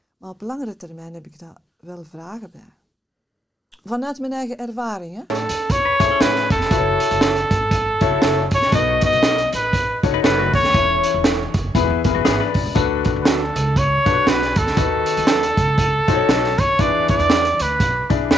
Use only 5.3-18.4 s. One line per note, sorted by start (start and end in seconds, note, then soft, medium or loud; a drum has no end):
5.30 5.44 A2 medium
5.30 5.45 A2 medium
5.30 5.73 A4 medium
5.35 closed hi-hat soft
5.49 5.91 E2 medium
5.49 closed hi-hat medium
5.70 6.23 C#5 medium
5.70 kick medium
5.70 closed hi-hat medium
5.85 5.99 B4 medium
6.00 6.17 E2 medium
6.00 6.40 E4 medium
6.00 6.10 E4 medium
6.00 6.40 G#4 medium
6.00 6.40 A4 medium
6.00 6.05 C5 medium
6.00 6.10 C#5 medium
6.00 kick medium
6.00 closed hi-hat medium
6.06 6.43 C#5 medium
6.11 6.68 C#4 medium
6.11 6.68 A4 medium
6.20 6.45 A2 medium
6.20 6.35 E4 medium
6.20 6.35 G#4 medium
6.20 6.51 B4 medium
6.20 6.35 C#5 medium
6.20 snare loud
6.20 closed hi-hat medium
6.36 snare soft
6.50 6.67 F1 medium
6.50 8.49 A4 medium
6.50 kick medium
6.50 closed hi-hat medium
6.61 snare soft
6.71 6.95 F#1 medium
6.71 7.28 E4 medium
6.71 7.28 F#4 medium
6.71 7.28 A4 medium
6.71 6.78 B4 medium
6.71 kick loud
6.71 closed hi-hat medium
6.78 7.31 C#5 medium
7.00 closed hi-hat medium
7.11 7.44 F#1 medium
7.11 closed hi-hat soft
7.21 7.35 E4 medium
7.21 7.35 A4 medium
7.21 7.36 C#5 medium
7.21 snare loud
7.21 closed hi-hat medium
7.36 closed hi-hat medium
7.51 7.92 G#1 medium
7.51 kick medium
7.51 closed hi-hat medium
7.71 kick medium
7.71 closed hi-hat medium
8.01 8.18 F#1 medium
8.01 8.41 E4 medium
8.01 8.42 F#4 medium
8.01 8.42 A4 medium
8.01 8.42 C#5 medium
8.01 kick medium
8.01 closed hi-hat medium
8.22 8.46 F#1 medium
8.22 8.36 E4 medium
8.22 8.36 A4 medium
8.22 8.37 C#5 medium
8.22 snare loud
8.22 closed hi-hat medium
8.51 8.69 A#1 medium
8.51 8.73 C#5 medium
8.51 kick medium
8.51 closed hi-hat medium
8.62 snare soft
8.72 8.97 B1 loud
8.72 9.49 B2 medium
8.72 9.29 D#4 medium
8.72 9.29 F#4 medium
8.72 9.29 A4 medium
8.72 9.29 B4 medium
8.72 9.02 D#5 loud
8.72 kick loud
8.72 closed hi-hat medium
9.01 9.51 D#5 loud
9.01 kick medium
9.01 closed hi-hat medium
9.12 9.45 B1 medium
9.12 closed hi-hat soft
9.23 9.37 D#4 medium
9.23 9.37 A4 medium
9.23 9.38 B4 loud
9.23 snare loud
9.23 closed hi-hat medium
9.38 closed hi-hat soft
9.53 9.94 A1 medium
9.53 9.99 B4 medium
9.53 closed hi-hat medium
9.73 kick medium
9.73 closed hi-hat medium
10.03 10.20 F#1 medium
10.03 10.08 D4 medium
10.03 10.43 F#4 medium
10.03 10.44 A4 medium
10.03 10.43 C#5 medium
10.03 kick medium
10.03 closed hi-hat medium
10.09 10.46 D#4 medium
10.14 10.24 D#4 medium
10.14 10.24 B4 medium
10.24 10.48 F#1 medium
10.24 10.38 C#4 medium
10.24 10.38 D#4 medium
10.24 10.38 A4 medium
10.24 10.38 B4 medium
10.24 10.52 B4 medium
10.24 snare loud
10.24 closed hi-hat medium
10.39 10.73 A3 medium
10.39 10.73 F#4 medium
10.53 10.70 D#2 medium
10.53 11.21 C#5 loud
10.53 kick medium
10.53 open hi-hat medium
10.64 snare soft
10.74 10.99 E1 loud
10.74 11.51 E3 medium
10.74 11.31 C#4 medium
10.74 11.31 E4 medium
10.74 11.31 A4 medium
10.74 11.31 C#5 medium
10.74 kick loud
10.74 closed hi-hat medium
11.03 closed hi-hat medium
11.14 11.47 E1 medium
11.24 11.39 E4 medium
11.24 11.39 A4 medium
11.24 11.39 C#5 medium
11.24 snare loud
11.24 closed hi-hat medium
11.54 11.71 F#1 medium
11.54 kick medium
11.54 closed hi-hat medium
11.75 11.87 E1 medium
11.75 12.51 E3 medium
11.75 11.99 B3 medium
11.75 11.99 E4 medium
11.75 11.99 G#4 medium
11.75 11.99 B4 medium
11.75 kick medium
11.75 closed hi-hat medium
11.90 12.02 E2 medium
12.04 12.13 E1 medium
12.04 12.45 B3 medium
12.04 12.45 E4 medium
12.04 12.45 G#4 medium
12.04 12.10 A#4 medium
12.04 kick medium
12.04 closed hi-hat medium
12.11 12.25 F#4 medium
12.11 12.48 B4 medium
12.15 12.24 F#1 medium
12.25 12.38 G#1 medium
12.25 12.40 B3 medium
12.25 12.40 E4 medium
12.25 12.39 G#4 medium
12.25 12.40 G#4 medium
12.25 12.40 B4 medium
12.25 snare loud
12.25 closed hi-hat medium
12.40 12.74 D4 medium
12.40 12.74 B4 medium
12.54 12.63 B1 medium
12.54 kick medium
12.54 open hi-hat medium
12.66 12.74 E1 medium
12.75 13.00 D2 medium
12.75 13.52 D3 medium
12.75 13.32 D4 medium
12.75 13.32 F#4 medium
12.75 13.32 A4 medium
12.75 13.32 B4 medium
12.75 kick loud
12.75 closed hi-hat medium
13.05 kick loud
13.05 closed hi-hat medium
13.16 13.49 D2 medium
13.22 13.30 B4 medium
13.22 snare loud
13.22 closed hi-hat medium
13.26 13.40 D4 medium
13.26 13.41 F#4 medium
13.26 13.80 A4 medium
13.26 13.41 B4 medium
13.55 13.97 C#2 medium
13.55 closed hi-hat medium
13.76 14.30 C#5 medium
13.76 kick medium
13.76 closed hi-hat medium
14.06 14.23 B1 medium
14.06 14.46 D4 medium
14.06 14.11 F4 soft
14.06 14.46 A4 medium
14.06 14.46 B4 medium
14.06 kick medium
14.06 closed hi-hat medium
14.12 14.49 F#4 medium
14.26 14.51 B1 medium
14.26 14.41 D4 medium
14.26 14.41 F#4 medium
14.26 14.41 B4 medium
14.26 14.60 B4 medium
14.26 snare medium
14.26 closed hi-hat medium
14.42 snare soft
14.56 14.73 D2 medium
14.56 16.62 A4 medium
14.56 kick medium
14.56 closed hi-hat medium
14.67 snare soft
14.77 15.02 D#2 loud
14.77 15.53 D#3 medium
14.77 15.33 D#4 medium
14.77 15.34 F#4 medium
14.77 15.34 A4 medium
14.77 15.34 B4 medium
14.77 kick loud
14.77 closed hi-hat medium
15.06 closed hi-hat medium
15.17 15.50 D#2 medium
15.17 closed hi-hat soft
15.27 15.42 D#4 medium
15.27 15.42 A4 medium
15.27 15.42 B4 medium
15.27 snare loud
15.27 closed hi-hat medium
15.43 closed hi-hat medium
15.57 15.99 C#2 medium
15.57 kick medium
15.57 closed hi-hat medium
15.78 kick medium
15.78 closed hi-hat medium
16.08 16.25 B1 medium
16.08 16.48 D#4 medium
16.08 16.48 F#4 medium
16.08 16.48 A4 medium
16.08 16.13 C5 medium
16.08 kick medium
16.08 closed hi-hat medium
16.14 16.51 C#5 loud
16.28 16.53 B1 medium
16.28 16.43 D#4 medium
16.28 16.43 A4 medium
16.28 16.43 B4 medium
16.28 snare loud
16.28 closed hi-hat medium
16.44 snare soft
16.58 16.75 D#2 medium
16.58 16.82 C#5 medium
16.58 kick medium
16.58 closed hi-hat medium
16.79 17.04 E2 medium
16.79 17.56 E3 medium
16.79 17.36 D4 medium
16.79 17.36 E4 medium
16.79 17.36 G#4 medium
16.79 17.36 B4 medium
16.79 17.10 D5 loud
16.79 kick loud
16.79 closed hi-hat medium
17.08 17.63 D5 loud
17.08 kick medium
17.08 closed hi-hat medium
17.19 17.52 E2 loud
17.19 closed hi-hat soft
17.29 17.44 D4 medium
17.29 17.44 G#4 medium
17.29 17.44 B4 medium
17.29 snare loud
17.29 closed hi-hat medium
17.45 closed hi-hat medium
17.59 17.77 D2 medium
17.59 18.09 B4 medium
17.59 closed hi-hat medium
17.80 18.04 B1 medium
17.80 kick medium
17.80 closed hi-hat medium
18.10 18.27 B1 medium
18.10 18.37 D4 medium
18.10 18.37 E4 medium
18.10 18.37 G#4 medium
18.10 18.37 D5 medium
18.10 kick medium
18.10 closed hi-hat medium
18.31 18.37 E2 medium
18.31 18.37 D4 medium
18.31 18.37 G#4 medium
18.31 18.37 B4 loud
18.31 snare loud
18.31 closed hi-hat medium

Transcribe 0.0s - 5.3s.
maar op langere termijn heb ik daar wel vragen bij. Vanuit mijn eigen ervaring, hè?